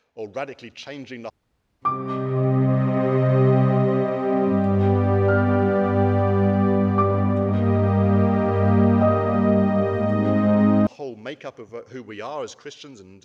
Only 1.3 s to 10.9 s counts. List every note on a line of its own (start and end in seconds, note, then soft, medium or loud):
1.85 4.54 C3 soft
1.85 7.27 G3 medium
1.85 4.54 C4 medium
1.85 7.27 G4 medium
1.85 4.54 D#5 medium
1.85 3.86 D6 soft
4.58 10.00 G2 soft
4.58 7.32 B3 medium
4.58 7.31 D5 medium
5.28 7.28 F6 soft
6.98 8.98 D6 soft
7.32 10.00 G3 medium
7.32 10.04 A#3 medium
7.32 10.01 G4 medium
7.32 10.87 D#5 medium
9.01 10.87 D#5 soft
9.01 10.87 D#6 soft
10.03 10.87 G#2 medium
10.03 10.87 G#3 medium
10.03 10.87 C4 medium
10.03 10.87 D#4 medium